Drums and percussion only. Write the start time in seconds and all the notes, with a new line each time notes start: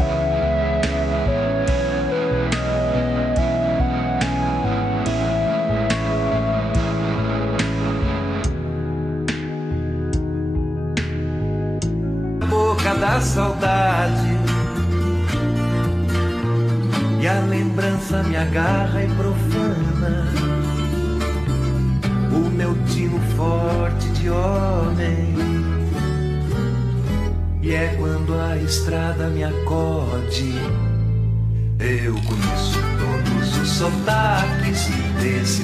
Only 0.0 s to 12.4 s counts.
0.83 snare, ride, tambourine
1.26 kick
1.68 kick, ride
2.52 snare, ride, tambourine
3.36 kick, ride
3.79 kick
4.21 snare, ride, tambourine
5.06 ride
5.90 snare, ride, tambourine
6.75 kick, ride
7.59 snare, ride, tambourine
8.02 kick
8.44 kick, closed hi-hat
9.28 snare, closed hi-hat
10.13 kick, closed hi-hat
10.55 kick
10.97 snare, closed hi-hat
11.82 closed hi-hat